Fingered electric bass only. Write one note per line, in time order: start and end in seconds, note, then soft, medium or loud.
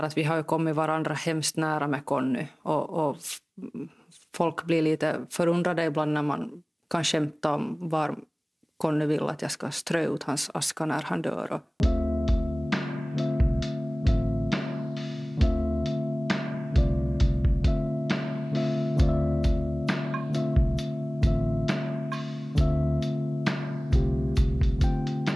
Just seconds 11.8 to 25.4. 11.83 12.63 D2 loud
13.40 13.58 C2 medium
14.07 14.46 A1 medium
15.41 15.81 D2 loud
16.76 17.15 C2 loud
17.21 17.60 C2 loud
19.00 19.79 D2 loud
20.56 20.74 C2 medium
21.23 21.63 A1 medium
22.58 22.97 D2 medium
23.93 24.32 C2 medium
24.38 24.77 C2 medium